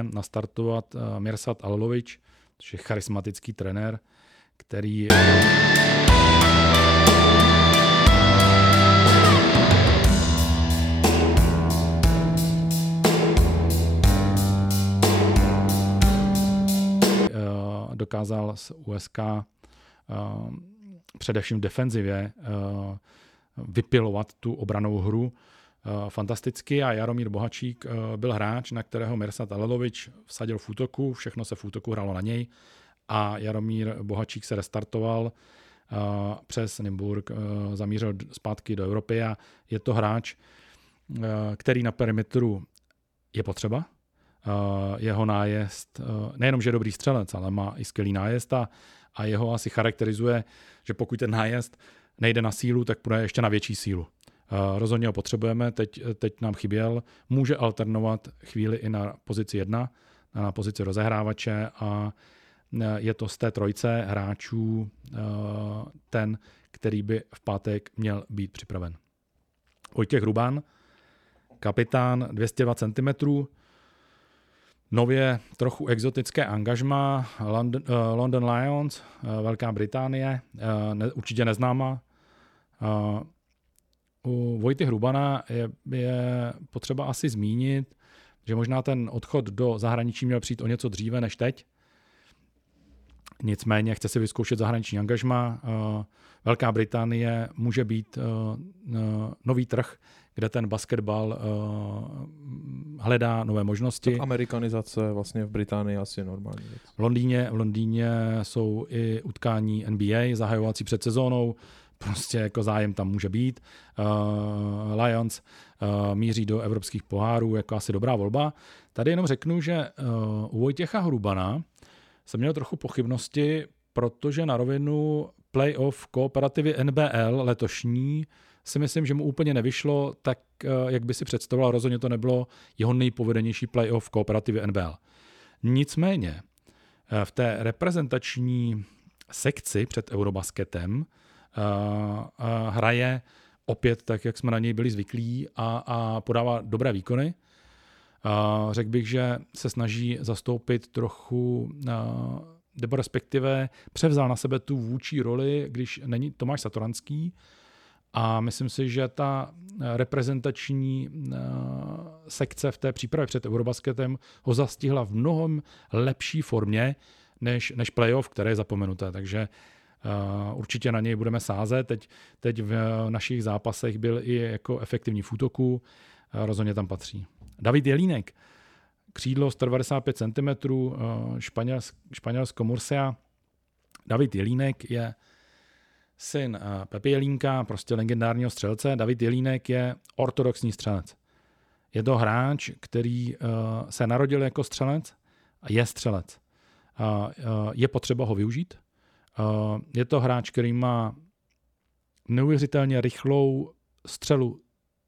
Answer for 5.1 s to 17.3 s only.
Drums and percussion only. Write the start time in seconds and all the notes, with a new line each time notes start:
5.10 snare
5.42 ride
5.75 ride
6.08 kick, crash
6.41 ride
6.74 ride
7.07 snare, ride
7.40 ride
7.73 ride
8.07 kick, ride
8.40 ride
8.73 ride
9.06 snare
9.23 snare
9.55 mid tom
9.71 mid tom
9.87 floor tom
10.04 kick, crash
10.38 closed hi-hat
10.70 closed hi-hat
11.03 snare, closed hi-hat
11.37 kick, closed hi-hat
11.70 closed hi-hat
12.03 kick, closed hi-hat
12.37 closed hi-hat
12.71 closed hi-hat
13.04 snare, closed hi-hat
13.37 kick, closed hi-hat
13.70 closed hi-hat
14.04 kick, closed hi-hat
14.37 closed hi-hat
14.70 closed hi-hat
15.02 snare, closed hi-hat
15.36 kick, closed hi-hat
15.69 closed hi-hat
16.01 kick, closed hi-hat
16.35 closed hi-hat
16.68 closed hi-hat
17.02 snare, closed hi-hat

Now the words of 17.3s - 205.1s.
eh, dokázal z USK eh, především v defenzivě vypilovat tu obranou hru fantasticky a Jaromír Bohačík byl hráč, na kterého Mirsad Alelovič vsadil v útoku, všechno se v útoku hrálo na něj a Jaromír Bohačík se restartoval přes Nymburk zamířil zpátky do Evropy a je to hráč, který na perimetru je potřeba. Jeho nájezd, nejenom, že je dobrý střelec, ale má i skvělý nájezd a, a jeho asi charakterizuje, že pokud ten nájezd nejde na sílu, tak půjde ještě na větší sílu. Rozhodně ho potřebujeme, teď, teď nám chyběl. Může alternovat chvíli i na pozici jedna, na pozici rozehrávače a je to z té trojce hráčů ten, který by v pátek měl být připraven. Vojtěch Ruban, kapitán 202 cm, nově trochu exotické angažma London, uh, London Lions, uh, Velká Británie, uh, ne, určitě neznámá. Uh, u Vojty Hrubana je, je potřeba asi zmínit, že možná ten odchod do zahraničí měl přijít o něco dříve než teď. Nicméně chce si vyzkoušet zahraniční angažma. Velká Británie může být nový trh, kde ten basketbal hledá nové možnosti. Tak amerikanizace vlastně v Británii asi normální věc. V Londýně, v Londýně jsou i utkání NBA zahajovací před sezónou prostě jako zájem tam může být. Uh, Lions uh, míří do evropských pohárů jako asi dobrá volba. Tady jenom řeknu, že uh, u Vojtěcha Hrubana jsem měl trochu pochybnosti, protože na rovinu playoff kooperativy NBL letošní si myslím, že mu úplně nevyšlo tak, jak by si představoval. Rozhodně to nebylo jeho nejpovedenější playoff kooperativy NBL. Nicméně v té reprezentační sekci před Eurobasketem hraje opět tak, jak jsme na něj byli zvyklí a, a podává dobré výkony. Řekl bych, že se snaží zastoupit trochu, nebo respektive převzal na sebe tu vůči roli, když není Tomáš Satoranský. A myslím si, že ta reprezentační sekce v té přípravě před Eurobasketem ho zastihla v mnohem lepší formě než, než playoff, které je zapomenuté. Takže Uh, určitě na něj budeme sázet. Teď, teď v našich zápasech byl i jako efektivní v útoku, uh, rozhodně tam patří. David Jelínek, křídlo 195 cm, Španělsk, Španělsko Murcia. David Jelínek je syn Pepe Jelínka, prostě legendárního střelce. David Jelínek je ortodoxní střelec. Je to hráč, který se narodil jako střelec a je střelec. Je potřeba ho využít, Eh, je to hráč, který má neuvěřitelně rychlou střelu